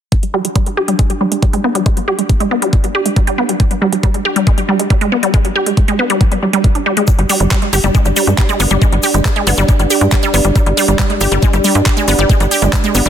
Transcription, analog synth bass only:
7.19 G1
7.40 G1
7.73 G1
7.84 G1
8.06 G1
8.27 G2
8.60 G1
8.71 G1
8.92 G1
9.14 G1
9.47 G1
9.58 G1
9.79 G1
10.01 G2
10.34 G1
10.45 G1
10.66 G1
10.88 G1
11.21 G1
11.32 G1
11.53 G1
11.75 G2
12.08 G1
12.19 G1
12.40 G1
12.62 G1
12.95 G1
13.06 G1

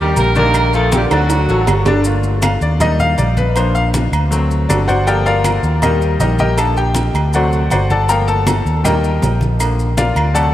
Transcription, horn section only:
Already playing: G3 G4
0.18 A#3 A#4
0.36 A#3 A#4
0.74 A3 A4
0.93 G3 G4
1.13 F#3 F#4

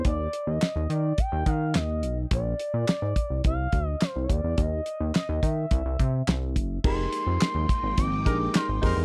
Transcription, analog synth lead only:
0.07 D5
0.49 D#5
0.91 D5
1.19 G5
1.48 F5
1.76 D#5
2.33 D5
3.46 F5
3.87 D#5
4.03 C5
4.24 C#5
4.31 D5
4.60 D#5
5.17 D#5
5.45 E5
6.86 C6
8.00 D6
8.56 C6
8.84 C6

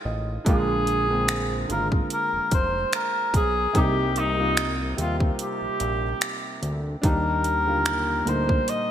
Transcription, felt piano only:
Already playing: D#3 G#3 C4 E4 F4 F5 G5
0.05 D#5
0.45 D3 G#3 A#3 F4
1.08 D3 G#3 A#3 C4
1.67 D3 G#3 A#3 F4
3.73 C3 G3 A#3 D#4
4.36 C3 G3 A#3 F4
4.96 C3 G3 A#3 C4
7.02 G3 A#3 D4 D#4
7.65 D3 G3 A#3 F4
8.25 A#2 G3 A#3 D#4

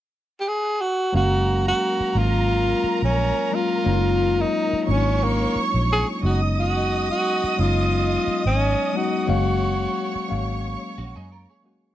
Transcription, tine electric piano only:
1.12 F#3 G#3 A#3 C#4 F5
2.15 F#3 G#3 A#3 C#4 F4
3.51 F#3 G#3 A#3 C#4 F4
3.84 F#3 G#3 A#3 C#4 D#4
3.93 F4
4.86 F#3 G#3 A#3 C#4 D4
4.96 D#4
6.21 F#3 G#3 B3 C#4 D#4
7.57 F#3 G#3 B3 C#4 D#4
8.93 F#3 G#3 B3 C#4 D#4
9.27 F#3 G#3 A#3 C#4 F5
10.28 F#3 G#3 A#3 C#4 F5
11.63 F#3 G#3 A#3 C#4 F#4

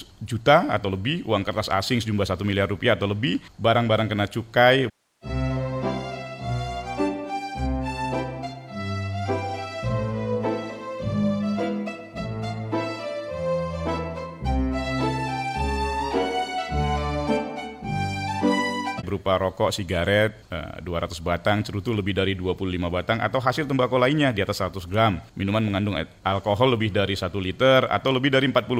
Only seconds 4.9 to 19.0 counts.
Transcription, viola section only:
5.83 G3 C4
6.98 G3 D4
8.13 E3 C4
9.28 E3 C4
10.44 E3 C4
11.58 E3 B3
12.72 E3 C4
13.86 E3 C4
15.00 E3 E4
16.14 G3 C#4
17.28 A3 C4
18.42 G3 B3
18.99 G3 B3

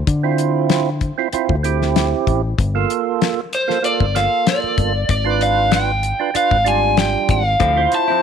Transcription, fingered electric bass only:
0.07 D3
1.33 muted fingered electric bass stroke
1.49 D2
2.27 A1
2.58 G1
4.00 G1
4.63 muted fingered electric bass stroke
4.78 G1
5.09 G#1
6.35 muted fingered electric bass stroke
6.51 G#1
7.29 G#1
7.60 D2

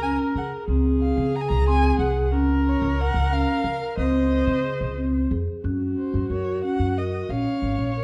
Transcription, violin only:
0.02 G#5
0.37 F#5
1.01 F5
1.36 A#5
1.41 G#5
1.48 A#5
1.68 G#5
1.99 F#5
2.68 C#5
3.01 F#5
3.33 F5
3.98 D#5
5.98 C5
6.31 C#5
6.64 F#5
6.98 D#5
7.30 F5

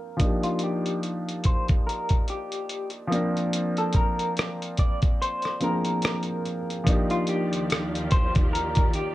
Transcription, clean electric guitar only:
Already playing: A#4
0.44 F4
0.64 G4
1.46 C5
1.87 A#4
2.30 G4
3.78 A4
3.96 A#4
4.79 D5
5.22 C5
5.64 A#4
7.11 F4
7.29 G4
8.12 C5
8.53 A#4
8.95 G4

